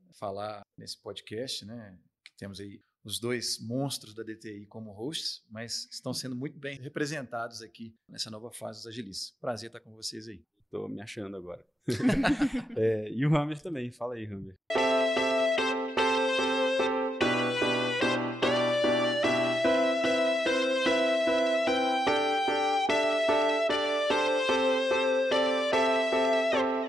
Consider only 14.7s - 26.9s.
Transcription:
<<
  \new Staff \with { instrumentName = "Lead electric guitar" } { \time 6/8 \key a \dorian \tempo 4. = 49 e''8 e''8 c''8 c''4 r8 | b'4 c''8 d''4 e''8~ | e''8 e''8 c''8 e''4 g''8 | g''4 e''4 d''8 c''8~ |
c''4 d''8 e''4 r8 | }
  \new Staff \with { instrumentName = "Grand piano" } { \time 6/8 \key a \dorian <c' g' a'>8 <c' g' a'>8 <c' g' a'>8 <c' g' a'>8 <c' g' a'>8 <c' g' a'>8 | <b, d' e' g'>8 <b, d' e' g'>8 <b, d' e' g'>8 <b, d' e' g'>8 <b, d' e' g'>8 <b, d' e' g'>8 | <c' e' b'>8 <c' e' b'>8 <c' e' b'>8 <c' e' b'>8 <c' e' b'>8 <c' e' b'>8 | <d' g' a'>8 <d' g' a'>8 <d' g' a'>8 <d' g' a'>8 <d' g' a'>8 <d' g' a'>8 |
<c' g' a'>8 <c' g' a'>8 <c' g' a'>8 <c' g' a'>8 <c' g' a'>8 <c' g' a'>8 | }
>>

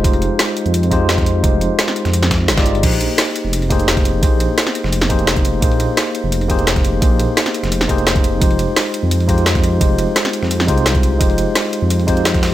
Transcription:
<<
  \new Staff \with { instrumentName = "Tine electric piano" } { \time 4/4 \key bes \dorian \tempo 4 = 172 <aes ees' f' g' c''>2~ <aes ees' f' g' c''>8 <aes ees' f' g' c''>4. | <aes ees' f' g' c''>2~ <aes ees' f' g' c''>8 r8. <aes ees' f' g' d''>8. | <bes ees' g' aes' c''>2~ <bes ees' g' aes' c''>8 <bes ees' g' aes' c''>4. | <bes ees' g' aes' c''>2~ <bes ees' g' aes' c''>8 <bes ees' g' aes' c''>4. |
<bes ees' g' aes' c''>2~ <bes ees' g' aes' c''>8 <bes ees' g' aes' c''>4. | <bes ees' g' aes' c''>2~ <bes ees' g' aes' c''>8 <bes ees' g' aes' c''>4. | <aes ees' f' g' c''>2~ <aes ees' f' g' c''>8 <aes ees' f' g' c''>4. | <aes ees' f' g' c''>2~ <aes ees' f' g' c''>8 <aes ees' f' g' c''>4. |
<aes ees' f' g' c''>2~ <aes ees' f' g' c''>8 <aes ees' f' g' c''>4. | }
  \new Staff \with { instrumentName = "Detuned saw bass" } { \clef bass \time 4/4 \key bes \dorian f,,8. r4 f,2~ f,16 | f,,8. r4 f,4~ f,16 g,,4 | bes,,8. r4 f,,2~ f,,16 | bes,,8. r4 f,,8. f,,4 f,,8 |
bes,,8. r4 f,,2~ f,,16 | bes,,8. r4 f,,8. f,,4 f,,8 | f,,8. r4 f,2~ f,16 | f,,8. r4 f,8. c,4 c,8 |
f,,8. r4 f,2~ f,16 | }
  \new DrumStaff \with { instrumentName = "Drums" } \drummode { \time 4/4 <hh bd>16 hh16 hh8 <hh hho sn>8 hh16 hh16 hh16 hh16 <hh bd>8 <hh sn>16 <hh bd sn>16 hh8 | <hh bd>8 hh8 <hh sn>16 sn16 hh16 <hh sn>16 hh16 <hh sn>16 <hh bd sn>8 <hh sn>16 <hh bd sn>16 hh16 hh16 | <cymc hh bd cymr>16 hh16 <hh cymr>8 <hh hho cymr sn>8 <hh cymr>8 <hh cymr>16 hh16 <hh bd cymr>16 hh16 <hh cymr sn>16 <hh bd sn>16 <hh cymr>8 | <hh bd cymr>8 <hh cymr>8 <hh cymr sn>16 sn16 <hh cymr>16 sn16 <hh cymr>16 sn16 <hh bd cymr>16 hh16 <hh cymr sn>16 <hh bd>16 <hh cymr>8 |
<hh bd cymr>16 hh16 <hh cymr>8 <hh hho cymr sn>8 <hh cymr>8 <hh cymr>16 hh16 <hh bd cymr>16 hh16 <hh cymr sn>16 <hh bd sn>16 <hh cymr>8 | <hh bd cymr>8 <hh cymr>8 <hh cymr sn>16 <hh sn>16 <hh cymr>16 <hh sn>16 <hh cymr>16 sn16 <hh bd cymr>16 hh16 <hh cymr sn>16 <hh bd>16 <hh cymr>8 | <hh bd cymr>16 hh16 <hh cymr>8 <hh hho cymr sn>8 <hh cymr>8 <hh cymr>16 hh16 <hh bd cymr>16 hh16 <hh cymr sn>16 <hh bd sn>16 <hh cymr>8 | <hh bd cymr>8 <hh cymr>8 <hh cymr sn>16 sn16 <hh cymr>16 sn16 <hh cymr>16 sn16 <hh bd cymr>16 hh16 <hh cymr sn>16 <hh bd>16 <hh cymr>8 |
<hh bd cymr>16 hh16 <hh cymr>8 <hh hho cymr sn>8 <hh cymr>8 <hh cymr>16 hh16 <hh bd cymr>16 hh16 <hh cymr sn>16 <hh bd sn>16 <hh hho cymr sn>8 | }
>>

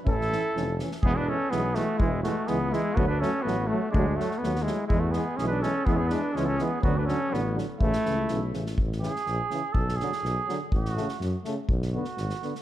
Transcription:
<<
  \new Staff \with { instrumentName = "Flugelhorn" } { \time 2/4 \key a \major \tempo 4 = 124 e'4. r8 | gis'16 b'16 a'8 gis'8 fis'8 | e'8 fis'8 gis'8 e'8 | fis'16 b'16 a'8 fis'8 fis'8 |
d'8 fis'8 fis'8 e'8 | e'16 fis'16 gis'8 gis'16 b'16 a'8 | gis'32 a'32 gis'16 b'8 gis'32 gis'32 a'16 gis'8 | fis'16 b'16 a'8 fis'8 r8 |
e'4. r8 | r8 gis'4. | a'8 gis'4. | fis'4 r4 |
r8 fis'4. | }
  \new Staff \with { instrumentName = "Trumpet" } { \time 2/4 \key a \major a'4. r8 | b16 d'16 cis'8 b8 a8 | gis8 a8 b8 gis8 | b16 d'16 cis'8 b8 a8 |
gis8 a8 b8 gis8 | gis16 a16 b8 cis'16 d'16 cis'8 | b32 cis'32 b16 d'8 cis'32 b32 cis'16 b8 | b16 d'16 cis'8 b8 r8 |
a4. r8 | r2 | r2 | r2 |
r2 | }
  \new Staff \with { instrumentName = "Trombone" } { \clef bass \time 2/4 \key a \major cis'8 cis'8 cis'8 cis'8 | gis8 gis8 gis8 gis8 | gis8 gis8 gis8 gis8 | a8 a8 a8 a8 |
a8 a8 a8 a8 | gis8 gis8 gis8 gis8 | gis8 gis8 gis8 gis8 | fis8 fis8 fis8 fis8 |
e8 e8 e8 e8 | r8 e8 r8 e8 | r8 fis8 r8 fis8 | r8 a8 r8 a8 |
r8 b8 r8 b8 | }
  \new Staff \with { instrumentName = "Euphonium" } { \clef bass \time 2/4 \key a \major e8 e8 e8 e8 | e8 e8 e8 e8 | e8 e8 e8 e8 | fis8 fis8 fis8 fis8 |
fis8 fis8 fis8 fis8 | e8 e8 e8 e8 | e8 e8 e8 e8 | d8 d8 d8 d8 |
cis8 cis8 cis8 cis8 | r8 cis8 r8 cis8 | r8 d8 r8 d8 | r8 cis8 r8 cis8 |
r8 d8 r8 d8 | }
  \new Staff \with { instrumentName = "Tuba" } { \clef bass \time 2/4 \key a \major a,,4 f,,4 | e,,4 b,,4 | e,,4 cis,4 | d,4 a,,4 |
d,4 dis,4 | e,4 b,,4 | e,4 cis,4 | d,4 a,,4 |
a,,8 cis,8 b,,8 a,,8 | a,,4 bes,,8 r8 | b,,4 b,,8 r8 | a,,4 fis,8 r8 |
b,,4 gis,,8 r8 | }
  \new DrumStaff \with { instrumentName = "Drums" } \drummode { \time 2/4 bd16 sn16 sn8 sn8 sn16 sn16 | bd4 sn8 sn8 | bd8 sn8 sn8 sn8 | bd8 sn8 sn4 |
bd8 sn16 sn16 sn16 sn16 sn8 | bd8 sn8 sn8 sn8 | bd8 sn8 sn8 sn8 | bd8 sn8 sn8 sn8 |
bd16 sn16 sn8 sn8 sn16 sn16 | bd16 sn16 sn16 sn16 sn8 sn8 | bd16 sn16 sn16 sn16 sn8 sn8 | bd16 sn16 sn16 sn16 sn8 sn8 |
bd16 sn8 sn16 sn16 sn16 sn16 sn16 | }
>>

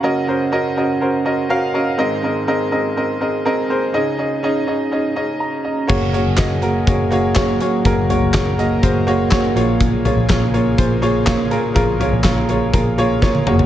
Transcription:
<<
  \new Staff \with { instrumentName = "Upright piano" } { \time 4/4 \key bes \minor \tempo 4 = 123 << { ges''8 r2. r8 | r1 | r2. bes''8 ees''8~ | ees''8 r2. r8 |
r1 | r1 | r1 | } \\ { <des' ges' bes' ees''>8 <des' ges' bes' c''>8 <des' ges' bes' ees''>8 <des' ges' bes' ees''>8 <des' ges' bes' c''>8 <des' ges' bes' ees''>8 <des' ges' bes' f''>8 <des' ges' bes' ees''>8 | <c' aes' bes' ees''>8 <c' aes' bes' ees''>8 <c' aes' bes' ees''>8 <c' aes' bes' ees''>8 <c' aes' bes' ees''>8 <c' aes' bes' ees''>8 <c' aes' bes' ees''>8 <c' aes' bes' c''>8 | <des' ees' aes' ees''>8 <des' ees' aes' ees''>8 <des' ees' aes' ees''>8 <des' ees' aes' ees''>8 <des' ees' aes' ees''>8 <des' ees' aes' ees''>8 r4 | <bes ges' aes' des''>8 <bes ges' aes' des''>8 <bes ges' aes' ees''>8 <bes ges' aes' bes'>8 <bes ges' aes' des''>8 <bes ges' aes' des''>8 <bes ges' aes' des''>8 <bes ges' aes' des''>8 |
<bes ges' aes' bes'>8 <bes ges' aes' des''>8 <bes ges' aes' des''>8 <bes ges' aes' ees''>8 <bes ges' aes' c''>8 <bes ges' aes' des''>8 <bes ges' aes' des''>8 <bes f' aes' des''>8~ | <bes f' aes' des''>8 <bes f' aes' des''>8 <bes f' aes' des''>8 <bes f' aes' des''>8 <bes f' aes' c''>8 <bes f' aes' des''>8 <bes f' aes' des''>8 <bes f' aes' bes'>8 | <bes f' aes' bes'>8 <bes f' aes' des''>8 <bes f' aes' des''>8 <bes f' aes' des''>8 <bes f' aes' bes'>8 <bes f' aes' des''>8 <bes f' aes' des''>8 <bes ges' aes' des''>8 | } >> }
  \new Staff \with { instrumentName = "Upright piano" } { \clef bass \time 4/4 \key bes \minor <ges,, ges,>1 | <aes,, aes,>1 | <des, des>1 | r1 |
r2. r8 bes,8~ | bes,4 r2 r8 bes,8~ | bes,4 r2. | }
  \new Staff \with { instrumentName = "Analog synth pad" } { \time 4/4 \key bes \minor << { r1 | r1 | r1 | aes'1 |
bes'2.~ bes'8 aes'8~ | aes'1~ | aes'2.~ aes'8 ges'8 | } \\ { r1 | r1 | r1 | <ges bes>1~ |
<ges bes>2.~ <ges bes>8 <des bes>8~ | <des bes>1~ | <des bes>2.~ <des bes>8 <bes, aes>8 | } >> }
  \new Staff \with { instrumentName = "Picked electric bass" } { \clef bass \time 4/4 \key bes \minor r1 | r1 | r1 | ges,,8. ges,,16 r4 ges,,4. r8 |
ges,,8. ges,,16 ges,,4 ges,,4. bes,,8~ | bes,,8. bes,,16 bes,,4 bes,,4. r8 | bes,,8. bes,,16 bes,,4 bes,,4. ges,,8 | }
  \new DrumStaff \with { instrumentName = "Drums" } \drummode { \time 4/4 r4 r4 r4 r4 | r4 r4 r4 r4 | r4 r4 r4 r4 | <cymc bd>8 hh8 <hc hh bd sn>8 hh8 <hh bd>8 hh8 <hc hh bd sn>8 hh8 |
<hh bd>8 <hh tomfh>8 <hc hh bd sn>8 hh8 <hh bd>8 hh8 <hc hh bd sn>8 hh8 | <hh bd>8 <hh tomfh>8 <hc hh bd sn>8 hh8 <hh bd>8 hh8 <hc hh bd sn>8 hh8 | <hh bd>8 <hh tomfh>8 <hc hh bd sn>8 hh8 <hh bd>8 hh8 <bd sn>16 tommh16 toml16 tomfh16 | }
>>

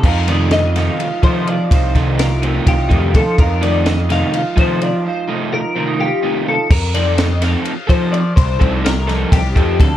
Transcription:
<<
  \new Staff \with { instrumentName = "Clean electric guitar" } { \time 7/8 \key c \dorian \tempo 4 = 126 bes'8 d''8 ees''8 f''4 c''8 d''8 | c''4 bes'4 g'4 a'8 | bes'8 d''8 ees''8 f''4 c''8 d''8 | c''4 bes'4 g'4 a'8 |
bes'8 d''8 ees''8 f''4 c''8 d''8 | c''4 bes'4 g'4 a'8 | }
  \new Staff \with { instrumentName = "Clean electric guitar" } { \time 7/8 \key c \dorian << { <ees' f'>8 ees'8 d'16 f'16 ees'8 f'8 ees'8 f'8 | <ees' f'>8 ees'8 f'8 c'16 ees'16 f'8 ees'8 f'8 | <ees' f'>8 ees'8 d'16 f'16 ees'8 f'8 ees'8 f'8 | <ees' f'>8 ees'8 f'8 c'16 ees'16 f'8 ees'8 f'8 |
r2. r8 | r2. r8 | } \\ { f2~ f8 c4 | f2~ f8 c4 | f2~ f8 c4 | f2~ f8 c4 |
r2. r8 | r2. r8 | } >> }
  \new Staff \with { instrumentName = "Overdriven electric guitar" } { \time 7/8 \key c \dorian r8 <c ees a ees'>8 r8 <c ees a ees'>8 r8 <c ees a ees'>8 r8 | r8 <c ees a ees'>8 r8 <c ees a ees'>8 r8 <c ees a ees'>8 r8 | r8 <c ees a ees'>8 r8 <c ees a ees'>8 r8 <c ees a ees'>8 r8 | r8 <c ees a ees'>8 r8 <c ees a ees'>8 r8 <c ees a ees'>8 r8 |
r8 <f c' ees' a'>8 r8 <f c' ees' a'>8 r8 <f c' ees' a'>8 r8 | r8 <f c' ees' a'>8 r8 <f c' ees' a'>8 r8 <f c' ees' a'>8 r8 | }
  \new Staff \with { instrumentName = "Picked electric bass" } { \clef bass \time 7/8 \key c \dorian f,2 r8 f4 | c,8 c,4. c,8 f,8 f8 | f,2 r8 f4 | r2. r8 |
f,2 r8 f4 | c,8 c,4. c,8 f,8 d,8 | }
  \new DrumStaff \with { instrumentName = "Drums" } \drummode { \time 7/8 <cymc bd>8 cymr8 <cymr sn>8 <cymr sn>8 cymr8 <bd cymr>8 cymr8 | <bd cymr>8 <bd cymr sn>8 <cymr sn>8 cymr8 <bd cymr>8 <bd cymr>8 <bd cymr>8 | <bd cymr>8 cymr8 <cymr sn>8 <cymr sn>8 cymr8 <bd cymr>8 cymr8 | r4 r4 r4. |
<cymc bd>8 cymr8 <cymr sn>8 <cymr sn>8 cymr8 <bd cymr>8 cymr8 | <bd cymr>8 <bd cymr>8 <cymr sn>8 <cymr sn>8 <bd cymr>8 <bd cymr>8 <bd cymr>8 | }
>>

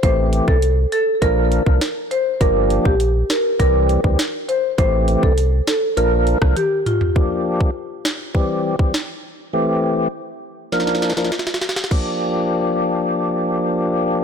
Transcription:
<<
  \new Staff \with { instrumentName = "Marimba" } { \time 4/4 \key g \dorian \tempo 4 = 101 c''16 r8 a'16 r8 a'16 r16 bes'8. r8. c''16 r16 | bes'16 r8 g'16 r8 bes'16 r16 bes'8. r8. c''16 r16 | c''16 r8 a'16 r8 a'16 r16 bes'8. r16 g'16 r16 f'16 r16 | r1 |
r1 | r1 | }
  \new Staff \with { instrumentName = "Tonewheel organ" } { \time 4/4 \key g \dorian <e a c' g'>4 r4 <f bes d' bes'>8. <f bes d' bes'>16 r4 | <f bes d' g'>4 r4 <e g c' g'>8. <e g c' g'>16 r4 | <e a c' g'>4 r4 <f bes d' bes'>8. <f bes d' bes'>16 r4 | <f bes d' g'>4 r4 <e g c' g'>8. <e g c' g'>16 r4 |
<e a c' g'>4 r4 <f bes d' bes'>8. <f bes d' bes'>16 r4 | <f bes d' g'>1 | }
  \new Staff \with { instrumentName = "Sub bass" } { \clef bass \time 4/4 \key g \dorian a,,8. c,8. r8 bes,,8. c,16 r4 | g,,8. bes,,8. r8 c,8. d,16 r4 | a,,8. c,8. r8 bes,,8. c,16 r4 | r1 |
r1 | r1 | }
  \new DrumStaff \with { instrumentName = "Drums" } \drummode { \time 4/4 <hh bd>8 hh16 bd16 hh8 hh8 <hh bd>8 hh16 bd16 <hh sn>8 hh8 | <hh bd>8 hh16 bd16 hh8 <hh sn>8 <hh bd>8 hh16 bd16 <hh sn>8 hh8 | <hh bd>8 hh16 bd16 hh8 <hh sn>8 hh8 hh16 <bd ss>16 <hh tommh>8 <hh toml>16 tomfh16 | bd8. bd16 r8 sn8 bd8. bd16 sn4 |
r4 r4 sn32 sn32 sn32 sn32 sn32 sn32 sn32 sn32 sn32 sn32 sn32 sn32 sn32 sn32 sn32 sn32 | <cymc bd>4 r4 r4 r4 | }
>>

